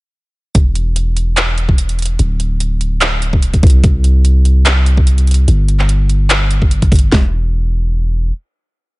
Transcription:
0.55 2.17 E1 medium
0.55 kick loud
0.55 closed hi-hat medium
0.75 closed hi-hat medium
0.96 closed hi-hat medium
1.17 closed hi-hat medium
1.37 clap loud
1.37 closed hi-hat medium
1.58 closed hi-hat medium
1.69 kick medium
1.78 closed hi-hat medium
1.89 closed hi-hat medium
1.99 closed hi-hat medium
2.02 closed hi-hat medium
2.06 closed hi-hat medium
2.19 3.61 D1 medium
2.19 closed hi-hat medium
2.40 closed hi-hat medium
2.60 closed hi-hat medium
2.81 closed hi-hat medium
3.01 clap loud
3.01 closed hi-hat medium
3.22 closed hi-hat medium
3.33 kick medium
3.42 closed hi-hat medium
3.54 kick medium
3.54 closed hi-hat medium
3.63 5.46 C2 medium
3.63 kick loud
3.63 closed hi-hat soft
3.67 closed hi-hat medium
3.70 closed hi-hat medium
3.84 kick loud
3.84 closed hi-hat medium
4.04 closed hi-hat medium
4.25 closed hi-hat medium
4.45 closed hi-hat medium
4.66 clap loud
4.66 closed hi-hat medium
4.86 closed hi-hat medium
4.97 kick medium
5.07 closed hi-hat medium
5.18 closed hi-hat medium
5.27 closed hi-hat soft
5.31 closed hi-hat medium
5.34 closed hi-hat medium
5.48 7.10 G1 medium
5.48 closed hi-hat medium
5.68 closed hi-hat medium
5.79 clap soft
5.89 closed hi-hat medium
6.09 closed hi-hat medium
6.30 clap loud
6.30 closed hi-hat medium
6.51 closed hi-hat medium
6.62 kick medium
6.71 closed hi-hat medium
6.82 kick medium
6.82 closed hi-hat medium
6.92 kick loud
6.92 closed hi-hat medium
6.92 open hi-hat medium
6.99 closed hi-hat medium
7.12 8.32 E1 medium
7.12 kick loud
7.12 snare loud

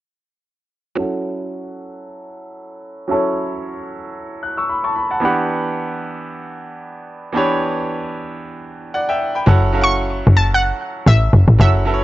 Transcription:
0.95 3.05 F#3 medium
0.95 3.05 C#4 medium
0.95 3.06 E4 medium
0.95 3.07 A4 medium
1.00 3.07 F#5 medium
3.08 5.17 F#3 medium
3.08 5.18 C#4 medium
3.08 5.18 E4 medium
3.08 5.19 A4 medium
3.13 5.20 C#5 medium
4.43 4.57 F#6 medium
4.57 4.69 C#6 medium
4.57 4.69 E6 medium
4.69 4.83 B5 medium
4.84 4.96 A5 medium
4.84 4.95 C#6 medium
4.96 5.10 B5 medium
5.11 5.23 F#5 medium
5.11 5.36 A5 medium
5.20 7.30 E3 medium
5.20 7.30 B3 medium
5.20 7.31 D4 medium
5.20 7.31 G4 medium
5.25 7.32 F#5 medium
7.32 9.16 E3 medium
7.32 9.16 B3 medium
7.32 9.17 D4 medium
7.32 9.18 G4 medium
7.37 8.92 C#5 medium
8.94 9.08 D5 medium
8.94 9.08 F#5 medium
9.09 9.34 E5 medium
9.09 9.34 G5 medium
9.35 9.61 G5 medium
9.35 9.60 B5 medium
9.46 10.23 F#1 loud
9.46 9.68 F#3 medium
9.46 9.69 C#4 medium
9.46 9.69 E4 medium
9.46 9.69 A4 medium
9.46 9.70 F#5 loud
9.73 10.59 F#3 medium
9.73 10.59 C#4 medium
9.73 10.59 E4 medium
9.73 10.60 A4 medium
9.73 9.81 F5 medium
9.81 10.63 F#5 medium
9.81 10.38 C#6 loud
10.27 10.72 F#1 loud
10.37 10.54 A5 medium
10.54 11.09 F#5 loud
11.06 11.29 A1 loud
11.06 11.59 E5 loud
11.33 11.46 F#1 loud
11.48 11.58 A1 medium
11.58 12.04 F#1 loud
11.58 11.81 F#3 medium
11.58 11.81 C#4 medium
11.58 11.81 E4 medium
11.58 11.82 A4 medium
11.58 12.04 E5 medium
11.58 11.82 F#5 medium
11.85 12.04 F#3 medium
11.85 12.04 C#4 medium
11.85 12.04 E4 medium
11.85 12.04 A4 medium
11.85 11.94 B4 medium
11.94 12.04 C#5 medium

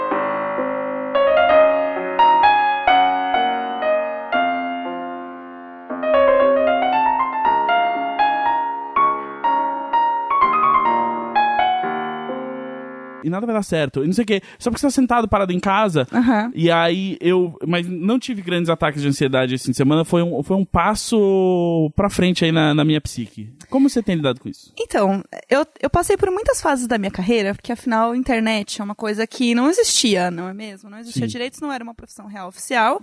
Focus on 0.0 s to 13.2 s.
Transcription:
0.00 0.66 G#2 medium
0.00 1.15 C5 loud
0.11 1.46 G#1 medium
0.58 1.50 C4 medium
1.15 1.26 C#5 medium
1.27 1.38 D#5 medium
1.37 1.49 F5 medium
1.49 2.84 F#2 medium
1.49 2.19 D#5 loud
1.96 3.42 F#3 soft
2.19 2.42 A#5 loud
2.43 2.88 G#5 loud
2.87 4.28 F#2 medium
2.87 3.32 F#5 loud
3.34 4.33 A#3 soft
3.34 3.82 F#5 medium
3.82 4.32 D#5 medium
4.32 5.85 F2 medium
4.32 6.01 F5 medium
4.85 5.89 F3 soft
5.90 7.42 F2 soft
6.03 6.15 D#5 medium
6.14 6.27 C#5 medium
6.28 6.40 C5 medium
6.40 7.46 C3 soft
6.40 6.53 C#5 medium
6.56 6.68 D#5 medium
6.67 6.80 F5 medium
6.82 6.94 F#5 medium
6.93 7.06 A5 medium
7.06 7.19 A#5 medium
7.19 7.33 C6 medium
7.33 7.45 A5 medium
7.45 8.93 C#2 soft
7.45 7.70 A#5 medium
7.69 8.20 F5 medium
7.95 9.54 C#3 soft
8.19 8.45 G#5 medium
8.46 8.96 A#5 medium
8.96 10.37 C#2 soft
8.96 9.45 C#6 medium
9.44 10.42 C#4 soft
9.44 9.92 A#5 medium
9.93 10.30 A#5 medium
10.30 10.42 C#6 medium
10.41 11.79 D#2 soft
10.41 10.53 C6 medium
10.53 10.64 D#6 medium
10.63 10.75 C#6 medium
10.74 10.87 C6 medium
10.85 12.37 A#2 soft
10.85 11.35 A#5 medium
11.36 11.60 G#5 medium
11.59 12.76 F#5 medium
11.83 13.18 D#2 medium
12.29 13.22 C4 soft

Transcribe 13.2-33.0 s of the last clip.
E nada vai dar certo. E não sei o quê. Só porque você tá sentado, parado em casa. Aham. E aí, eu... Mas não tive grandes ataques de ansiedade esse fim de semana. Foi um, foi um passo pra frente aí na, na minha psique. Como você tem lidado com isso? Então, eu, eu passei por muitas fases da minha carreira, porque afinal, a internet é uma coisa que não existia, não é mesmo? Não existia Sim. direitos, não era uma profissão real oficial.